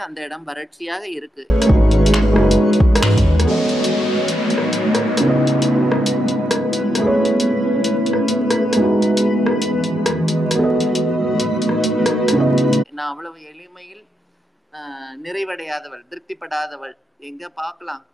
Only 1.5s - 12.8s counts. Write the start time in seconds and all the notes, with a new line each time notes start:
Already playing: A3 C#4 G#4 B4 C#5
1.62 cross-stick, closed hi-hat
1.66 G#1 G#3 D#4, kick
1.71 F#4 B4
1.91 closed hi-hat
2.06 closed hi-hat
2.14 finger snap
2.22 E3
2.33 F#1 G#3 D#4 D#5, cross-stick
2.38 F#4 B4
2.51 F#4, closed hi-hat
2.73 closed hi-hat
2.80 kick
2.95 cross-stick, closed hi-hat
3.03 G#2, finger snap
3.17 kick, closed hi-hat
3.25 D#2
3.40 B3, cross-stick, closed hi-hat
3.47 A3 B3 A4 B4, downlifter
3.51 D#5
3.69 closed hi-hat
3.84 closed hi-hat
4.05 D#4
4.28 closed hi-hat
4.50 closed hi-hat
4.58 cross-stick
4.73 closed hi-hat
4.95 cross-stick, closed hi-hat
5.17 C#3, cross-stick, closed hi-hat
5.23 G#3 B3 E4
5.29 D#5
5.47 closed hi-hat
5.62 closed hi-hat
5.84 C#4
5.92 cross-stick
6.06 E4, closed hi-hat
6.28 closed hi-hat
6.51 cross-stick, closed hi-hat
6.73 closed hi-hat
6.95 A3, cross-stick, closed hi-hat
7.02 A3 G#4 B4
7.07 C#5
7.25 closed hi-hat
7.40 closed hi-hat
7.66 G#4
7.84 closed hi-hat
8.06 closed hi-hat
8.13 cross-stick
8.28 closed hi-hat
8.50 cross-stick, closed hi-hat
8.73 G#3, cross-stick, closed hi-hat
8.79 G#3 D#4 F#4
8.84 B4
9.00 E3, closed hi-hat
9.17 closed hi-hat
9.43 F#4, cross-stick
9.51 D#5
9.62 closed hi-hat
9.84 closed hi-hat
10.06 cross-stick, closed hi-hat
10.28 closed hi-hat
10.51 cross-stick, closed hi-hat
10.55 A3 B3 A4
10.63 D#5
10.76 D#4
10.80 closed hi-hat
10.95 closed hi-hat
11.40 closed hi-hat
11.62 closed hi-hat
11.69 cross-stick
11.84 closed hi-hat
12.06 cross-stick, closed hi-hat
12.28 cross-stick, closed hi-hat
12.32 C#3 G#3 B3
12.38 E4 D#5
12.58 closed hi-hat
12.73 closed hi-hat
12.78 C#4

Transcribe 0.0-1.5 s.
அந்த இடம் வறட்சியாக இருக்கு.